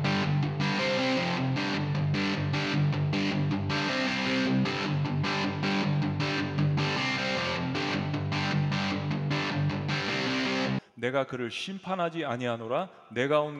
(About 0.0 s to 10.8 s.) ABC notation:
X:1
M:4/4
L:1/8
Q:1/4=156
K:C
V:1 name="Overdriven electric guitar" clef=bass
[G,,D,G,] [G,,D,] [G,,D,] [G,,D,G,] [C,G,C] [C,G,C] [F,,C,F,] [F,,C,] | [G,,D,G,] [G,,D,] [G,,D,] [G,,D,G,] [G,,D,] [G,,D,G,] [G,,D,] [G,,D,] | [G,,D,G,] [G,,D,] [G,,D,] [G,,D,G,] [C,G,C] [C,G,C] [C,G,C] [C,G,] | [G,,D,G,] [G,,D,] [G,,D,] [G,,D,G,] [G,,D,] [G,,D,G,] [G,,D,] [G,,D,] |
[G,,D,G,] [G,,D,] [G,,D,] [G,,D,G,] [C,G,C] [C,G,C] [F,,C,F,] [F,,C,] | [G,,D,G,] [G,,D,] [G,,D,] [G,,D,G,] [G,,D,] [G,,D,G,] [G,,D,] [G,,D,] | [G,,D,G,] [G,,D,] [G,,D,] [G,,D,G,] [C,G,C] [C,G,C] [C,G,C] [C,G,] |]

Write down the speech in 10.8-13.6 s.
내가 그를 심판하지 아니하노라. 내가 온